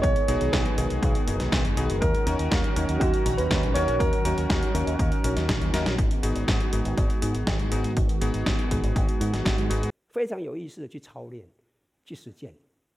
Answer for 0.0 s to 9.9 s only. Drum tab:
HH |xxxxxxxxxxxxxxxx|xxxxxxxxxxxxxxxx|xxxxxxxxxxxxxxxx|xxxxxxxxxxxxxxxx|
SD |----o------oo---|----o-------o---|----o------oo-oo|----o-------o---|
BD |o---o---o---o---|o---o---o---o---|o---o---o---o---|o---o---o---o---|

HH |xxxxxxxxxxxxxxxx|
SD |----o------oo---|
BD |o---o-o-o---o---|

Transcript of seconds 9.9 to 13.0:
非常有意识的去操练，去实践，